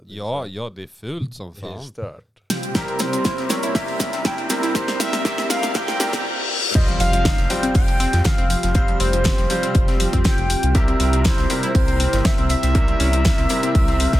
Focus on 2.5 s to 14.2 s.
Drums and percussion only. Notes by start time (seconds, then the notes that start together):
2.50 snare, closed hi-hat, open hi-hat, cabasa
2.63 closed hi-hat, cabasa
2.75 kick, snare, closed hi-hat, cabasa
2.88 closed hi-hat
2.99 snare, closed hi-hat, open hi-hat, cabasa
3.13 closed hi-hat, cabasa
3.25 kick, snare, closed hi-hat, cabasa
3.38 snare, closed hi-hat
3.49 snare, closed hi-hat, open hi-hat, cabasa
3.63 closed hi-hat, cabasa
3.75 kick, snare, closed hi-hat, open hi-hat, cabasa
3.88 closed hi-hat
4.00 kick, snare, closed hi-hat, open hi-hat, cabasa
4.13 snare, closed hi-hat, cabasa
4.25 kick, snare, closed hi-hat, cabasa
4.38 closed hi-hat
4.50 snare, closed hi-hat, open hi-hat, cabasa
4.63 snare, closed hi-hat, cabasa
4.75 kick, snare, closed hi-hat, cabasa
4.88 snare, closed hi-hat
5.00 snare, closed hi-hat, open hi-hat, cabasa
5.13 snare, closed hi-hat, cabasa
5.25 kick, snare, closed hi-hat, cabasa
5.38 snare, closed hi-hat
5.50 snare, closed hi-hat, open hi-hat, cabasa
5.63 snare, closed hi-hat, cabasa
5.74 kick, snare, closed hi-hat, cabasa
5.88 snare, closed hi-hat
6.00 snare, closed hi-hat, open hi-hat, cabasa
6.13 kick, snare, closed hi-hat, cabasa
6.75 kick, closed hi-hat, crash
6.88 closed hi-hat
7.00 snare, closed hi-hat, open hi-hat
7.13 closed hi-hat
7.25 kick, snare, closed hi-hat
7.38 snare, closed hi-hat
7.50 closed hi-hat, open hi-hat
7.63 closed hi-hat
7.75 kick, closed hi-hat, open hi-hat
7.88 closed hi-hat
8.00 closed hi-hat, open hi-hat
8.13 snare, closed hi-hat
8.24 kick, snare, closed hi-hat
8.38 closed hi-hat
8.50 closed hi-hat, open hi-hat
8.63 snare, closed hi-hat
8.75 kick, closed hi-hat
8.88 closed hi-hat
9.00 closed hi-hat, open hi-hat
9.13 closed hi-hat
9.24 kick, snare, closed hi-hat
9.38 snare, closed hi-hat
9.50 closed hi-hat, open hi-hat
9.63 closed hi-hat
9.75 kick, closed hi-hat
9.88 snare, closed hi-hat
10.00 closed hi-hat, open hi-hat
10.13 kick, closed hi-hat
10.24 kick, snare, closed hi-hat
10.38 closed hi-hat
10.50 closed hi-hat, open hi-hat
10.63 closed hi-hat
10.75 kick, closed hi-hat
10.88 closed hi-hat
11.00 snare, closed hi-hat, open hi-hat
11.13 closed hi-hat
11.24 kick, snare, closed hi-hat
11.38 snare, closed hi-hat
11.50 closed hi-hat, open hi-hat
11.63 closed hi-hat
11.75 kick, closed hi-hat, open hi-hat
11.88 closed hi-hat
12.00 closed hi-hat, open hi-hat
12.13 snare, closed hi-hat
12.25 kick, snare, closed hi-hat
12.38 closed hi-hat
12.49 closed hi-hat, open hi-hat
12.63 snare, closed hi-hat
12.75 kick, closed hi-hat
12.88 closed hi-hat
13.00 closed hi-hat, open hi-hat
13.13 closed hi-hat
13.25 kick, snare, closed hi-hat
13.38 snare, closed hi-hat
13.49 closed hi-hat, open hi-hat
13.63 closed hi-hat
13.75 kick, closed hi-hat, open hi-hat
13.88 closed hi-hat
14.00 closed hi-hat, open hi-hat
14.13 kick, snare, closed hi-hat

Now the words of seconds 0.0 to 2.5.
det ja, ja, det är fult som Det är fan. stört.